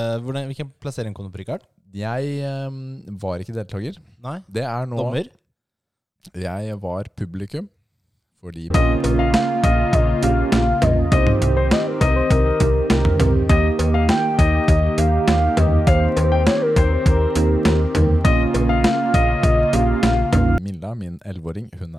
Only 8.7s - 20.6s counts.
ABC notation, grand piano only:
X:1
M:4/4
L:1/16
Q:1/4=101
K:Ebmix
V:1 name="Grand piano"
e2 z f z2 e4 z6 | e2 z c z2 e4 z6 | e2 z f z2 e4 z6 | f2 z g z2 c4 z6 |
e2 z f z2 e4 z6 |]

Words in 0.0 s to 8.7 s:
Hvordan, hvilken plassering kom du på, Rikard? Jeg øh, var ikke deltaker. Nei? Det er nå Dommer? Jeg var publikum. Fordi